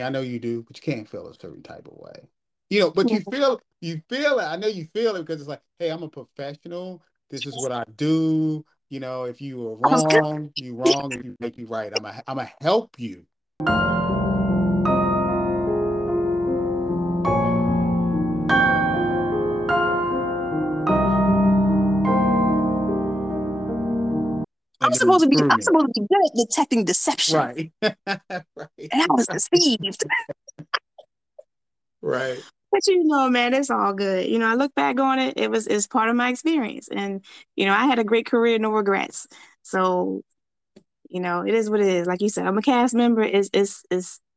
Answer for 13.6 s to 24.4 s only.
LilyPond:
<<
  \new Staff \with { instrumentName = "Grand piano" } { \time 9/8 \key bes \dorian \tempo 4. = 50 <f'' c''' f'''>4. <ees'' bes'' ees'''>2~ <ees'' bes'' ees'''>8 r8 | <des'' aes'' des'''>4. <g'' des''' g'''>4. <f'' c''' f'''>4. | <ees'' bes'' ees'''>4. <c'' g'' c'''>2~ <c'' g'' c'''>8 r8 | }
  \new Staff \with { instrumentName = "Grand piano" } { \time 9/8 \key bes \dorian f,,8 c,8 f8 c'8 f'8 aes'8 f'8 c'8 f8 | bes,,8 f,8 ees8 c'8 f'8 aes'8 f'8 c'8 ees8 | c,8 g,8 ees8 bes8 ees'8 g'8 ees'8 bes8 ees8 | }
>>